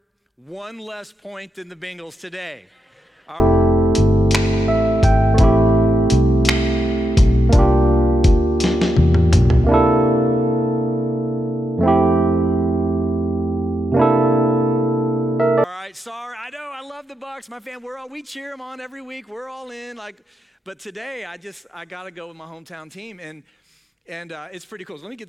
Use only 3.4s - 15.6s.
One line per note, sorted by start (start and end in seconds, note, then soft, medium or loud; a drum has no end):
3.40 3.92 F1 medium
3.40 5.33 A3 medium
3.40 5.35 C4 medium
3.40 5.36 E4 medium
3.40 5.38 G4 medium
3.40 5.41 A4 soft
3.95 4.69 G1 medium
3.95 closed hi-hat medium
4.31 finger snap loud
4.31 closed hi-hat medium
4.68 5.01 A1 medium
4.68 5.01 E5 medium
5.03 5.36 G#1 medium
5.03 5.37 G5 medium
5.03 kick medium
5.03 closed hi-hat medium
5.34 7.47 A3 medium
5.34 7.48 C4 medium
5.34 closed hi-hat medium
5.39 6.07 A1 medium
5.39 7.50 E4 medium
5.39 kick medium
5.44 7.52 G4 medium
6.10 7.14 C2 medium
6.10 closed hi-hat medium
6.45 finger snap loud
6.45 closed hi-hat medium
7.17 7.50 B1 medium
7.17 kick medium
7.17 closed hi-hat medium
7.49 9.61 A#3 medium
7.49 9.63 D4 medium
7.49 closed hi-hat medium
7.53 8.25 C2 medium
7.53 9.65 F4 medium
7.53 kick loud
7.59 9.66 G4 medium
8.24 8.92 D2 medium
8.24 kick medium
8.24 closed hi-hat medium
8.60 snare medium
8.60 closed hi-hat medium
8.82 snare soft
8.97 9.35 E2 loud
8.97 high tom medium
9.14 mid tom medium
9.33 9.65 B1 medium
9.33 closed hi-hat medium
9.33 mid tom medium
9.50 floor tom medium
9.64 11.76 C3 medium
9.64 11.77 A#3 medium
9.69 11.78 D4 medium
9.69 11.80 E4 medium
9.74 11.81 A4 medium
11.78 13.90 F2 medium
11.78 13.92 A3 medium
11.83 13.93 C4 medium
11.83 13.94 E4 medium
11.88 13.95 G4 medium
13.92 15.64 C3 medium
13.92 15.64 A#3 medium
13.97 15.64 D4 medium
13.97 15.38 E4 medium
14.01 15.39 A4 medium
15.40 15.57 A#4 medium
15.40 15.56 E5 medium
15.58 15.64 A4 medium
15.58 15.64 D5 medium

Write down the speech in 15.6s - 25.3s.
right, sorry. I know I love the Bucks. My fan, we're all we cheer them on every week. We're all in. Like, but today I just I got to go with my hometown team, and and uh, it's pretty cool. So let me get